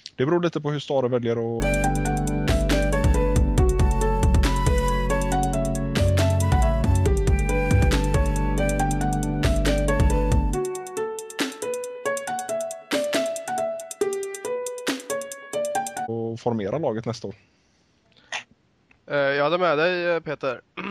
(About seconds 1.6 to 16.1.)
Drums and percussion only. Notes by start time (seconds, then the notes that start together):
1.62 closed hi-hat
1.74 closed hi-hat
1.84 closed hi-hat
1.95 closed hi-hat
2.06 closed hi-hat
2.17 closed hi-hat
2.27 closed hi-hat
2.49 kick, snare, clap, open hi-hat
2.61 closed hi-hat
2.71 snare, clap, closed hi-hat
2.82 closed hi-hat
2.93 closed hi-hat
3.04 kick, closed hi-hat
3.14 closed hi-hat
3.36 kick, closed hi-hat
3.58 kick, closed hi-hat
3.69 closed hi-hat
3.79 kick, closed hi-hat
3.91 closed hi-hat
4.01 closed hi-hat
4.23 kick, closed hi-hat
4.34 kick, closed hi-hat
4.45 snare, clap, closed hi-hat
4.56 closed hi-hat
4.66 kick, closed hi-hat
4.78 closed hi-hat
4.88 closed hi-hat
5.10 closed hi-hat
5.22 closed hi-hat
5.32 closed hi-hat
5.43 closed hi-hat
5.53 closed hi-hat
5.65 closed hi-hat
5.75 closed hi-hat
5.97 kick, snare, clap, open hi-hat
6.08 closed hi-hat
6.19 snare, clap, closed hi-hat
6.30 closed hi-hat
6.40 closed hi-hat
6.52 kick, closed hi-hat
6.62 closed hi-hat
6.84 kick, closed hi-hat
6.95 closed hi-hat
7.06 kick, closed hi-hat
7.17 closed hi-hat
7.27 kick, closed hi-hat
7.39 closed hi-hat
7.49 closed hi-hat
7.71 kick, closed hi-hat
7.82 kick, closed hi-hat
7.92 snare, clap, closed hi-hat
8.04 closed hi-hat
8.14 kick, closed hi-hat
8.26 closed hi-hat
8.36 closed hi-hat
8.58 closed hi-hat
8.69 closed hi-hat
8.79 closed hi-hat
8.91 closed hi-hat
9.01 closed hi-hat
9.13 closed hi-hat
9.23 closed hi-hat
9.45 kick, snare, clap, open hi-hat
9.56 closed hi-hat
9.66 snare, clap, closed hi-hat
9.78 closed hi-hat
9.88 closed hi-hat
10.00 kick, closed hi-hat
10.10 closed hi-hat
10.32 kick, closed hi-hat
10.53 closed hi-hat
10.65 closed hi-hat
10.75 closed hi-hat
10.87 closed hi-hat
10.97 closed hi-hat
11.19 closed hi-hat
11.30 closed hi-hat
11.40 snare, clap, closed hi-hat
11.52 closed hi-hat
11.62 closed hi-hat
11.74 closed hi-hat
11.84 closed hi-hat
12.06 closed hi-hat
12.17 closed hi-hat
12.27 closed hi-hat
12.39 closed hi-hat
12.49 closed hi-hat
12.61 closed hi-hat
12.71 closed hi-hat
12.92 snare, clap, open hi-hat
13.04 closed hi-hat
13.14 snare, clap, closed hi-hat
13.26 closed hi-hat
13.36 closed hi-hat
13.48 closed hi-hat
13.58 closed hi-hat
13.80 closed hi-hat
13.91 closed hi-hat
14.01 closed hi-hat
14.13 closed hi-hat
14.23 closed hi-hat
14.35 closed hi-hat
14.45 closed hi-hat
14.67 closed hi-hat
14.78 closed hi-hat
14.88 snare, clap, closed hi-hat
15.00 closed hi-hat
15.10 closed hi-hat
15.21 closed hi-hat
15.32 closed hi-hat
15.53 closed hi-hat
15.65 closed hi-hat
15.75 closed hi-hat
15.87 closed hi-hat
15.97 closed hi-hat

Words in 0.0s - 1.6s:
det beror lite på hur Stare väljer